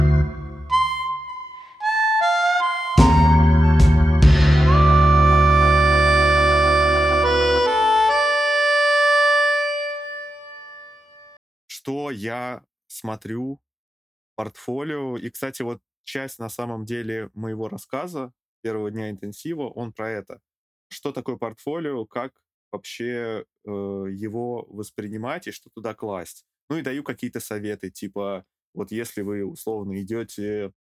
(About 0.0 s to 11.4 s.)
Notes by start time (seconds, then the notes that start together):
Already playing: D2 E4 F#4 C5
0.72 C6
1.83 A5
2.21 F5
2.61 C6
2.98 D#2 F4 G4 C#5 A#5, kick, snare, closed hi-hat
3.80 kick, closed hi-hat
4.22 D2 C4 E4 F#4, kick, crash
4.66 D5
7.25 B4
7.67 A4
8.10 D5